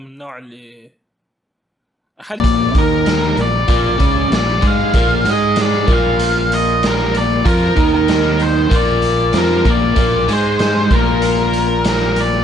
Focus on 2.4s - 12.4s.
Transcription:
<<
  \new Staff \with { instrumentName = "Lead electric guitar" } { \time 4/4 \key bes \major \tempo 4 = 96 d''8 bes'4 d''4. d''8 f''8~ | f''8 ees''8 d''8 f''4 ees''8 bes'8 d''8 | bes'8. bes'16 bes'8 c''8 d''4 bes'8 d''8~ | d''8 c''4 bes'4. bes'8 d''8 | }
  \new Staff \with { instrumentName = "Overdriven electric guitar" } { \clef bass \time 4/4 \key bes \major <bes, bes>8 <ees ees'>4 bes,8 <bes, bes>8 <des des'>8 bes,8 <aes aes'>8 | <bes, bes>8 <aes aes'>4 <bes, bes>2~ <bes, bes>8 | <f f'>8 <ees ees'>4. <bes, bes>4 <f f'>8 <bes, bes>8 | <bes, bes>8 <aes aes'>4 <bes, bes>2~ <bes, bes>8 | }
  \new Staff \with { instrumentName = "Fingered electric bass" } { \clef bass \time 4/4 \key bes \major bes,,8 ees,4 bes,,8 bes,,8 des,8 bes,,8 aes,8 | bes,,8 aes,4 bes,,2~ bes,,8 | f,8 ees,4. bes,,4 f,8 bes,,8 | bes,,8 aes,4 bes,,2~ bes,,8 | }
  \new DrumStaff \with { instrumentName = "Drums" } \drummode { \time 4/4 <hh bd>8 <hh bd>8 <hh sn>8 hh8 <hh bd>8 <hh bd>8 <hh sn>8 <hh bd>8 | <hh bd>8 hh8 <hh sn>8 <hh bd>8 hh8 hh8 <hh sn>8 hh8 | <hh bd>8 <hh bd>8 <hh sn>8 hh8 <hh bd>8 hh8 <hh sn>8 <hh bd>8 | <hh bd>8 hh8 <hh sn>8 <hh bd>8 hh8 hh8 <hh sn>8 hh8 | }
>>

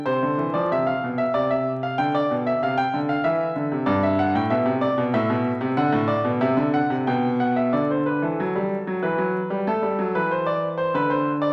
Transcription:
<<
  \new Staff \with { instrumentName = "Grand piano" } { \time 3/4 \key c \major \tempo 4 = 94 c''8. d''16 e''16 f''8 e''16 d''16 e''8 f''16 | g''16 d''8 e''16 f''16 g''8 f''16 e''4 | d''16 e''16 fis''16 g''16 e''8 d''8 e''4 | fis''8 d''8 e''8 fis''8 g''8 fis''16 e''16 |
d''16 c''16 b'16 a'4~ a'16 b'4 | a'8. b'16 c''16 d''8 c''16 b'16 c''8 d''16 | }
  \new Staff \with { instrumentName = "Grand piano" } { \clef bass \time 3/4 \key c \major c16 d16 e16 f16 c8 b,8 c4 | d8 b,8 c8 d8 e8 d16 c16 | g,8. a,16 b,16 c8 b,16 a,16 b,8 c16 | d16 a,8 b,16 c16 d8 c16 b,4 |
d8. e16 fis16 g8 fis16 e16 fis8 g16 | a16 g16 fis16 e4~ e16 d4 | }
>>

